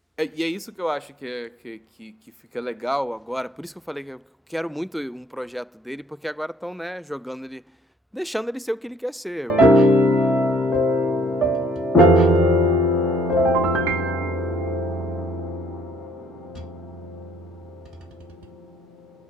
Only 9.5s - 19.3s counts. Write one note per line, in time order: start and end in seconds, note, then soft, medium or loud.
9.58 11.96 C3 soft
9.58 11.97 G3 soft
9.58 11.97 D4 soft
9.58 11.97 E4 soft
9.58 11.97 A#4 medium
9.58 11.51 E5 medium
10.72 11.72 C5 soft
11.41 12.30 D5 soft
11.95 16.50 F2 soft
11.95 16.52 E3 soft
11.95 16.51 F3 soft
11.95 16.53 G4 soft
11.95 16.53 A4 medium
11.95 16.50 F5 medium
13.30 17.81 C5 soft
13.37 17.88 E5 soft
13.45 17.96 G5 soft
13.55 18.06 C6 soft
13.64 18.15 E6 soft
13.75 18.26 G6 soft
13.87 18.38 C7 soft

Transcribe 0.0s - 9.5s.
É, e é isso que eu acho que, é, que, que, que, fica legal agora. Por isso que eu falei que eu quero muito um projeto dele, porque agora estão né, jogando ele deixando ele ser o que ele quer ser.